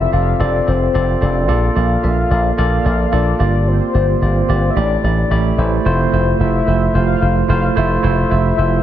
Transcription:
Already playing: tine electric piano C4 F4 A4 D5 F5, soft synth lead E5
0.12 slap bass F1, tine electric piano C4 F4 A4 D5, soft synth lead F5
0.39 slap bass F1, tine electric piano C4 F4 A4 D5, soft synth lead D5
0.67 slap bass F1, tine electric piano C4 F4 A4 D5, soft synth lead C5
0.94 slap bass F1, tine electric piano C4 F4 A4 D5
1.21 slap bass F1, tine electric piano C4 F4 A4 D5, soft synth lead D5
1.48 slap bass A#1, tine electric piano A#3 F4 A4 D5
1.75 slap bass A#1, tine electric piano A#3 F4 A4 D5, soft synth lead F5
2.03 slap bass A#1, tine electric piano A#3 F4 A4 E5
2.30 slap bass A#1, tine electric piano A#3 F4 A4 D5
2.57 slap bass A#1, tine electric piano A#3 F4 A4 D5, soft synth lead F5
2.85 slap bass A#1, tine electric piano A#3 F4 A4 D5
3.12 slap bass A#1, tine electric piano A#3 F4 A4 D5, soft synth lead D5
3.39 slap bass G1, tine electric piano A#3 F4 G4 D5
3.68 soft synth lead C5
3.94 slap bass G1, tine electric piano A#3 F4 G4 D5
4.21 slap bass G1, tine electric piano A#3 F4 G4 D5
4.48 slap bass G1, tine electric piano A#3 F4 G4 D5
4.70 soft synth lead E5
4.76 slap bass A1, tine electric piano A3 E4 G4 D5, soft synth lead D5
5.03 slap bass A1, tine electric piano A3 E4 G4 D5
5.30 slap bass A1, tine electric piano A3 E4 G4 D5
5.58 slap bass A1, tine electric piano A3 E4 G4 C5
5.85 slap bass F1, tine electric piano A3 E4 F4 C5, soft synth lead C5
6.13 slap bass F1, tine electric piano A3 E4 F4 C5
6.40 slap bass F1, tine electric piano A3 E4 F4 C5, soft synth lead E5
6.67 slap bass F1, tine electric piano A3 E4 F4 C5
6.94 slap bass F1, tine electric piano A3 E4 F4 C5, soft synth lead F5
7.21 slap bass F1, tine electric piano A3 E4 F4 C5
7.49 slap bass F1, tine electric piano A3 E4 F4 C5, soft synth lead F5
7.76 slap bass F1, tine electric piano A3 E4 F4 C5, soft synth lead E5
8.03 slap bass F1, tine electric piano A3 E4 F4 C5
8.30 slap bass F1, tine electric piano A3 E4 F4 C5
8.58 slap bass F1, tine electric piano A3 E4 F4 C5

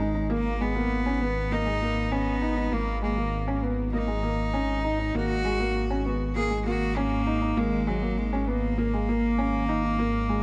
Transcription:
Already playing: detuned saw bass G#1, cello G#3
0.00 felt piano D#4
0.15 felt piano D#4
0.30 felt piano A#3, cello A#3
0.61 felt piano G#3, cello B3
0.76 felt piano A#3
1.06 felt piano C#4
1.21 felt piano B3
1.51 felt piano A#3, cello D#4
1.66 felt piano G#3
1.82 felt piano A#3
2.12 cello B3, felt piano C#4
2.42 felt piano D#4
2.57 felt piano D#4
2.72 detuned saw bass G#1, felt piano A#3, cello A#3
3.02 felt piano G#3, cello A#3
3.17 felt piano A#3
3.48 felt piano C#4
3.63 felt piano B3
3.93 felt piano A#3, cello D#4
4.07 felt piano G#3
4.23 felt piano A#3
4.54 felt piano C#4
4.84 felt piano D#4
4.99 felt piano D#4
5.15 detuned saw bass G#1, felt piano A#3, cello F#4
5.45 felt piano G#3
5.60 felt piano A#3
5.90 felt piano C#4
6.05 felt piano B3
6.36 felt piano A#3, cello G#4
6.50 felt piano G#3
6.66 felt piano A#3, cello F#4
6.96 cello A#3, felt piano C#4
7.27 felt piano D#4
7.41 felt piano D#4
7.57 detuned saw bass G#1, cello G#3, felt piano A#3
7.87 cello F#3, felt piano G#3
8.02 felt piano A#3
8.18 cello G#3
8.33 felt piano C#4
8.47 cello A#3, felt piano B3
8.78 felt piano A#3
8.94 felt piano G#3
9.09 felt piano A#3
9.38 felt piano C#4
9.69 felt piano D#4
9.84 felt piano D#4
9.99 felt piano A#3
10.29 felt piano G#3

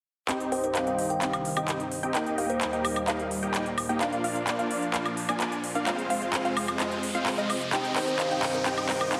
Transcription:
0.29 supersaw synth C2 G2 D#3 C4 D#4 G4 D#5 G5, synth pluck G5, clap, closed hi-hat, riser
0.40 closed hi-hat
0.52 supersaw synth C4 D#4 G4 D#5 G5, kalimba C5, synth pluck G5, open hi-hat
0.64 kalimba C5, closed hi-hat
0.75 kalimba F5, clap, closed hi-hat
0.87 supersaw synth C4 D#4 G4 D#5 G5, kalimba F5, synth pluck G5, closed hi-hat
0.99 open hi-hat
1.10 kalimba G5, closed hi-hat
1.22 supersaw synth C4 D#4 G4 D#5 F5, synth pluck F5, clap, closed hi-hat
1.33 closed hi-hat, high woodblock
1.45 open hi-hat
1.57 supersaw synth C4 D#4 G4 D#5 G5, synth pluck G5, closed hi-hat, high woodblock
1.68 clap, closed hi-hat
1.80 closed hi-hat
1.92 open hi-hat
2.03 supersaw synth C4 D#4 G4 D#5 G5, synth pluck G5, closed hi-hat
2.15 supersaw synth D#2 A#2 G3 A#3 D#4 G4 D#5 G5, synth pluck G5, clap, closed hi-hat
2.26 closed hi-hat
2.38 supersaw synth A#3 D#4 G4 D#5 G5, kalimba F5, synth pluck G5, open hi-hat
2.50 kalimba C5, closed hi-hat
2.61 clap, closed hi-hat
2.73 supersaw synth A#3 D#4 G4 D#5 G5, synth pluck G5, closed hi-hat
2.85 open hi-hat, high woodblock
2.96 closed hi-hat, high woodblock
3.08 supersaw synth A#3 D#4 G4 D#5 F5, synth pluck F5, clap, closed hi-hat
3.20 closed hi-hat
3.31 open hi-hat
3.43 supersaw synth A#3 D#4 G4 D#5 G5, synth pluck G5, closed hi-hat
3.54 clap, closed hi-hat
3.66 closed hi-hat
3.78 open hi-hat, high woodblock
3.89 supersaw synth A#3 D#4 G4 D#5 G5, synth pluck G5, closed hi-hat
4.01 supersaw synth A#2 F3 A#3 D4 F4 D5 F5, synth pluck F5, clap, closed hi-hat
4.13 closed hi-hat
4.24 supersaw synth A#3 D4 F4 D5 F5, synth pluck F5, open hi-hat
4.36 closed hi-hat
4.47 clap, closed hi-hat
4.59 supersaw synth A#3 D4 F4 D5 F5, synth pluck F5, closed hi-hat
4.71 open hi-hat
4.82 closed hi-hat
4.94 supersaw synth A#3 D4 F4 D5 F5, synth pluck F5, clap, closed hi-hat
5.06 closed hi-hat, high woodblock
5.17 open hi-hat
5.29 supersaw synth A#3 D4 F4 D5 G#5, synth pluck G#5, closed hi-hat, high woodblock
5.40 clap, closed hi-hat
5.52 closed hi-hat
5.64 open hi-hat
5.75 supersaw synth A#3 D4 F4 D5 F5, synth pluck F5, closed hi-hat
5.87 supersaw synth F2 C3 G#3 C4 F4 C5 F5, synth pluck F5, clap, closed hi-hat
5.99 closed hi-hat
6.10 supersaw synth G#3 C4 F4 C5 F5, synth pluck F5, open hi-hat
6.22 closed hi-hat
6.33 clap, closed hi-hat
6.45 supersaw synth G#3 C4 F4 C5 F5, synth pluck F5, closed hi-hat
6.57 open hi-hat, high woodblock
6.68 closed hi-hat, high woodblock
6.80 supersaw synth G#3 C4 F4 C5 D#5, synth pluck D#5, clap, closed hi-hat
6.92 closed hi-hat
7.03 open hi-hat
7.15 supersaw synth G#3 C4 F4 C5 F5, synth pluck F5, closed hi-hat
7.26 clap, open hi-hat
7.38 supersaw synth G#3 C4 F4 C5 D#5, synth pluck D#5, closed hi-hat
7.50 open hi-hat, high woodblock
7.61 closed hi-hat
7.73 supersaw synth C2 G2 D#3 C4 D#4 G4 D#5 G5, synth pluck G5, clap, closed hi-hat
7.85 closed hi-hat
7.96 supersaw synth C4 D#4 G4 D#5 G5, kalimba C5, synth pluck G5, clap, open hi-hat
8.08 kalimba C5, closed hi-hat
8.19 kalimba F5, clap, closed hi-hat
8.31 supersaw synth C4 D#4 G4 D#5 G5, kalimba F5, synth pluck G5, closed hi-hat
8.43 clap, open hi-hat
8.54 kalimba C5, closed hi-hat
8.66 supersaw synth C4 D#4 G4 D#5 G5, synth pluck G5, clap, closed hi-hat
8.78 closed hi-hat, high woodblock
8.89 supersaw synth C4 D#4 G4 D#5 G5, kalimba C5, synth pluck G5, clap, open hi-hat
9.01 kalimba C5, closed hi-hat, high woodblock
9.13 kalimba F5, clap, closed hi-hat

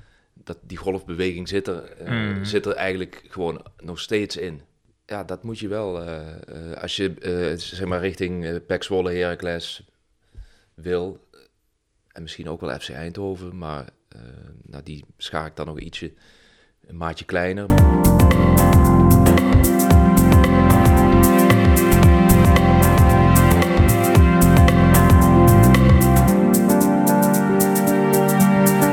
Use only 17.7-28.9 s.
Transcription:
Already playing: tine electric piano G3 A#3 D4
17.77 synth drone F3 G3 C4 G4 C5, handpan F3, tine electric piano G3 C4 F4, kick, shaker
17.94 handpan G3
18.05 fretless electric bass F1, handpan C4, shaker
18.19 tine electric piano G3 C4 F4, handpan C4, kick, shaker
18.31 handpan C4, cross-stick, mid tom, shaker
18.56 tine electric piano G3 C4 F4, frame drum, shaker
18.73 fretless electric bass F1, kick, shaker
18.85 shaker
19.00 handpan F4
19.11 handpan C4, mid tom, shaker
19.26 fretless electric bass F2, frame drum, shaker
19.37 handpan C4, cross-stick, shaker
19.53 fretless electric bass G1, kick
19.64 handpan F4, shaker
19.80 shaker
19.89 handpan F3, tine electric piano G3 C4 F4, kick, mid tom, shaker
20.05 handpan G3
20.17 fretless electric bass F1, handpan C4, shaker
20.31 tine electric piano G3 C4 F4, handpan C4, kick, shaker
20.43 handpan C4, cross-stick, shaker
20.68 tine electric piano G3 C4, mid tom, frame drum, shaker
20.72 tine electric piano F4
20.85 fretless electric bass F1, kick, shaker
20.97 shaker
21.12 fretless electric bass F1, handpan F4
21.23 handpan C4, shaker
21.39 shaker
21.50 handpan C4, cross-stick, mid tom, shaker
21.65 kick, cross-stick
21.76 handpan F4, shaker
21.92 fretless electric bass F1, shaker
22.02 handpan F3, tine electric piano G3 C4 F4, kick, shaker
22.18 handpan G3
22.29 fretless electric bass F1, handpan C4, mid tom, shaker
22.44 tine electric piano G3 C4 F4, handpan C4, kick, shaker
22.56 handpan C4, cross-stick, shaker
22.81 tine electric piano G3 C4, frame drum, shaker
22.85 tine electric piano F4
22.98 fretless electric bass F1, kick, shaker
23.09 mid tom, shaker
23.24 handpan F4
23.35 handpan C4, shaker
23.51 fretless electric bass F2, frame drum, shaker
23.62 handpan C4, cross-stick, shaker
23.77 fretless electric bass G1, kick
23.88 handpan F4, mid tom, shaker
24.04 shaker
24.14 handpan F3, tine electric piano G3 C4 F4, kick, shaker
24.30 handpan G3
24.42 fretless electric bass F1, handpan C4, shaker
24.56 tine electric piano G3 C4 F4, handpan C4, kick, shaker
24.68 handpan C4, cross-stick, mid tom, shaker
24.92 tine electric piano G3 C4 F4, frame drum, shaker
25.10 fretless electric bass F1, kick, shaker
25.22 shaker
25.36 handpan F4
25.48 handpan C4, mid tom, shaker
25.63 fretless electric bass C2, shaker
25.74 handpan C4, cross-stick, shaker
25.89 kick, cross-stick
26.01 handpan F4, shaker
26.16 frame drum, shaker
26.26 synth drone D3 G3 A#3 G4 A#4, tine electric piano G3 A#3 D4, handpan G3, shaker
26.43 handpan A#3
26.54 handpan D4, shaker
26.68 tine electric piano G3 A#3 D4, handpan D4, shaker
26.81 handpan D4, shaker
27.05 tine electric piano G3 A#3, shaker
27.09 tine electric piano D4
27.22 shaker
27.34 shaker
27.49 handpan G4
27.60 handpan D4, shaker
27.76 shaker
27.87 handpan D4, shaker
28.13 handpan G4, shaker
28.29 shaker
28.39 tine electric piano G3 A#3 D4, handpan G3, shaker
28.55 handpan A#3
28.67 handpan D4, shaker
28.80 tine electric piano G3 A#3 D4, handpan D4, shaker

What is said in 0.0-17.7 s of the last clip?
Dat, die golfbeweging zit er, eh, Mm. zit er eigenlijk gewoon nog steeds in. Ja, dat moet je wel. eh, eh, als je eh, zeg maar richting uh, Pek Zwolle, Heracles wil. En misschien ook wel FC Eindhoven. Maar nou, die schaar ik dan nog ietsje een maatje kleiner.